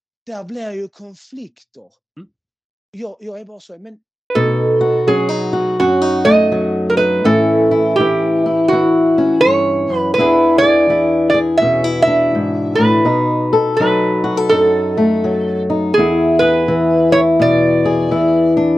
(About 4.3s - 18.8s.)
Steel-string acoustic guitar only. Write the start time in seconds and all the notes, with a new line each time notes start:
4.36 B2 D#4
4.81 F#4
5.07 F#3 C#4
5.29 D#4
5.53 F#4
5.80 F#2 C#4
6.01 D#4
6.25 A3
6.52 F#3
6.97 D#4
7.24 A2 E3 C#4 E4
7.71 E4
7.99 E3 E4
8.46 E4
8.72 E3 E4
9.18 C#4
9.45 G2
9.90 F#2
10.18 E2 E3 D4 E4 G#4
10.62 G#4
10.89 E3 E4
11.34 G#4
11.62 B2 C#4
11.84 E4
12.07 D4
12.35 G#2
12.78 A2
13.05 B2 D#4
13.53 A4
13.80 F#3 D#4
14.24 F#4
14.37 A4
14.51 F#2 D#4
14.98 A3
15.24 F#3
15.70 D#4
15.98 E2 E4
16.42 G#4
16.68 E3
17.12 E4
17.40 B2
17.85 G#4
18.11 E3 E4
18.57 D4